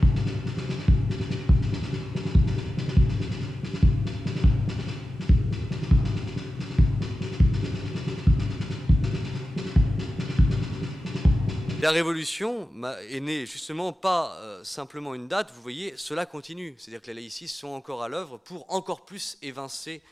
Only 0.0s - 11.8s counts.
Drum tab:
SD |-oo-oooo--ooo-|-oooo-oo-oo-oo|-oooo-oo--o-oo|--ooo--o--o-oo|
BD |o-------o-----|o-------o-----|o-------o-----|o-------o-----|

SD |-oooo-oo--o-oo|-ooooooo-oooo-|-oooo-oo--o-oo|-oooo-oo--o-oo|
BD |o-------o-----|o-------o-----|o-------o-----|o-------o-----|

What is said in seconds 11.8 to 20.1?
la révolution est née justement pas euh, simplement une date, vous voyez, cela continue. C'est-à-dire que les laïcistes sont encore à l'œuvre pour encore plus évincer